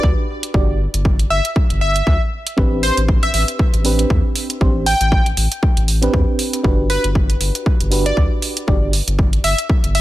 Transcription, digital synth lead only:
1.30 E5
1.81 E5
2.83 C5
3.23 E5
3.34 E5
4.86 G5
6.90 B4
8.06 D5
9.44 E5
9.95 E5

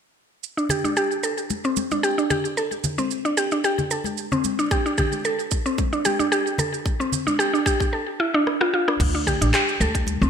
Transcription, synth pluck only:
0.57 D4
0.70 G4
0.84 D4
0.97 G4
1.23 A4
1.65 C4
1.92 D4
2.03 G4
2.18 D4
2.30 G4
2.57 A4
2.98 C4
3.25 D4
3.37 G4
3.52 D4
3.64 G4
3.91 A4
4.32 C4
4.59 D4
4.71 G4
4.86 D4
4.98 G4
5.25 A4
5.66 C4
5.93 D4
6.05 G4
6.19 D4
6.32 G4
6.59 A4
7.00 C4
7.27 D4
7.39 G4
7.54 D4
7.66 G4
7.93 A4
8.20 E4
8.34 D4
8.61 F4
8.74 F4
8.88 D4
9.15 D4
9.27 G4
9.41 D4
9.54 G4
9.81 A4
10.22 C4

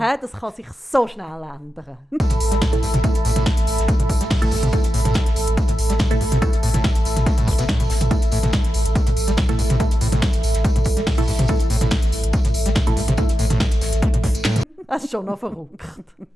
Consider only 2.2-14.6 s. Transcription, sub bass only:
2.31 A1
2.40 A1
2.52 A1
2.73 A1
2.83 A1
2.94 A1
3.15 A1
3.25 A1
3.36 A1
3.57 A1
3.67 A1
3.78 A1
4.00 A1
4.09 A1
4.21 A1
4.42 A1
4.52 A1
4.63 A1
4.84 A1
4.94 A1
5.05 A1
5.26 A1
5.36 A1
5.47 A1
5.69 A1
5.79 A1
5.90 A1
6.11 A1
6.21 A1
6.32 A1
6.53 A1
6.63 A1
6.74 A1
6.95 A1
7.05 A1
7.17 A1
7.38 A1
7.48 A1
7.59 A1
7.80 A1
7.90 A1
8.01 A1
8.22 A1
8.32 A1
8.43 A1
8.65 A1
8.74 A1
8.86 A1
9.07 A1
9.17 A1
9.28 A1
9.49 A1
9.59 A1
9.70 A1
9.91 A1
10.01 A1
10.12 A1
10.33 A1
10.43 A1
10.55 A1
10.76 A1
10.86 A1
10.97 A1
11.18 A1
11.28 A1
11.39 A1
11.60 A1
11.70 A1
11.81 A1
12.02 A1
12.12 A1
12.23 A1
12.45 A1
12.54 A1
12.66 A1
12.87 A1
12.97 A1
13.08 A1
13.29 A1
13.39 A1
13.50 A1
13.71 A1
13.81 A1
13.92 A1
14.14 A1
14.24 A1
14.35 A1

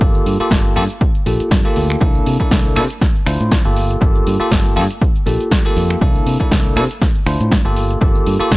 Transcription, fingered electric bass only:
0.01 G1
0.26 G2
0.40 muted fingered electric bass stroke
0.51 G1
0.77 G2
1.27 A#1
1.41 muted fingered electric bass stroke
1.51 G2
1.77 D2
2.02 C2
2.27 C3
2.40 muted fingered electric bass stroke
2.51 C2
2.77 C3
3.27 D2
3.40 A2
3.65 G1
4.02 G1
4.27 G2
4.41 muted fingered electric bass stroke
4.52 G1
4.77 G2
5.26 A#1
5.77 F2
6.01 C2
6.26 C3
6.41 muted fingered electric bass stroke
6.51 C2
6.76 C3
7.26 D2
7.40 A2
7.65 G1
8.01 G1
8.27 G2
8.40 muted fingered electric bass stroke
8.52 G1

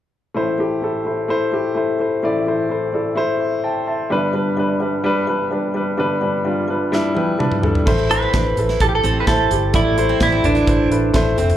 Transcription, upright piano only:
0.34 A1 A2 A3 E4 C5
0.58 A3 E4 G4
0.82 A3 E4 A4
1.05 A3 E4 C5
1.28 A3 E4 C5
1.52 A3 E4 G4
1.75 A3 E4 C5
1.99 A3 E4 C5
2.23 A1 A2 A3 E4 D5
2.46 A3 E4 C5
2.69 A3 E4 C5
2.93 A3 E4 A4 D5
3.15 A3 E4 C5 E5
3.40 C6
3.64 G5 A5
3.87 E5 A5
4.10 G1 G2 G3 D4 B4
4.33 G3 D4 B4
4.57 G3 D4 B4
4.80 G3 D4 B4
5.04 G3 D4 B4
5.27 G3 D4 B4
5.51 G3 D4 B4
5.74 G3 D4 B4
5.98 G1 G2 G3 D4 B4
6.21 G3 D4 B4
6.45 G3 D4 F4
6.68 G3 D4 B4
6.92 G3 D4 E4
7.15 G3 D4 B4 G5
7.38 G3 D4 B4 A5
7.62 G3 D4 A4
7.86 A2 A3 E4 C5
8.10 A3 E4 C5
8.33 A3 E4 C5
8.57 A3 E4 A4
8.80 A3 E4 G4
9.03 A3 E4 C5
9.27 A3 E4 C5
9.50 A3 E4 G4
9.73 A2 A3 E4 D5
9.97 A3 E4 C5
10.20 A3 E4 D5
10.44 A3 E4 B4
10.67 A3 E4 C5
10.90 A3 E4 B4
11.14 A3 E4 C5
11.37 A3 E4 C5

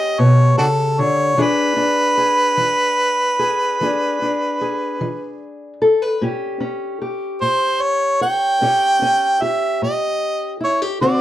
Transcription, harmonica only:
Already playing: D#5
0.19 C#5
0.58 D4 F#4 A4
1.01 C#5
1.42 B4
7.41 C5
7.82 C#5
8.22 G5
9.42 E5
9.83 D#5
10.64 C#5
11.02 D5

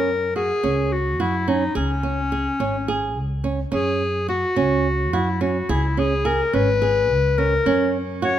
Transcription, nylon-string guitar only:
0.36 F#4
0.63 C#4
1.20 F#4
1.48 C#4
1.75 G#4
2.03 C#4
2.32 G#4
2.60 C#4
2.88 G#4
3.44 C#4
3.72 C#4
4.28 F#4
4.56 C#4
5.13 F#4
5.41 C#4
5.69 G#4
5.97 C#4
6.25 G#4
6.53 C#4
6.82 G#4
7.38 C#4
7.66 C#4
8.22 F#4

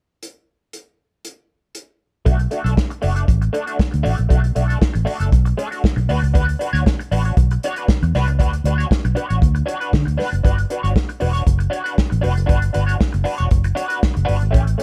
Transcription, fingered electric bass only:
2.26 B1
2.65 B1
3.04 F#1
3.29 A1
3.94 D2
4.05 A1
4.19 A#1
4.31 B1
4.56 B1
4.95 A1
5.20 F#1
5.33 B1
5.97 B1
6.09 D2
6.22 C#2
6.35 D2
6.73 D2
7.12 A1
7.37 B1
8.03 E2
8.14 C2
8.27 C#2
8.40 D2
8.64 D2
9.05 B1
9.30 A1
9.43 D2
9.94 D3
10.07 D2
10.32 F#1
10.45 G1
10.84 G1
11.22 E1
11.47 F#1
12.12 A1
12.24 F1
12.37 F#1
12.50 G1
12.75 G1
13.14 F#1
13.40 E1
13.52 F#1
14.17 F#1
14.29 G1
14.42 G#1
14.55 A1

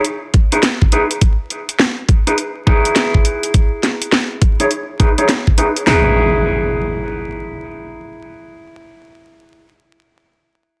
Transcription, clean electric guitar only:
0.52 D#4 E4 G#4 B4
0.92 D#4 E4 G#4 B4
2.27 D#4 E4 G#4 B4
2.67 D#4 E4 G#4 B4
4.60 D#4 E4 G#4 C#5
4.99 D#4 E4 G#4 B4
5.18 D#4 E4 G#4 C#5
5.58 D#4 E4 G#4 B4
5.86 D#4 E4 G#4 B4

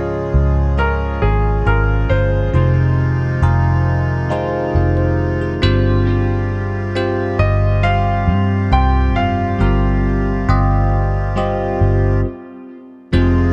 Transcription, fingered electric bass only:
Already playing: C#2
0.34 C#2
1.22 G#1
1.66 G#1
2.10 G1
2.54 F1
3.42 F1
4.75 F1
5.63 G1
7.39 G1
8.27 G2
8.71 C2
9.16 F1
9.61 G1
10.49 G1
11.81 G1
13.13 F1

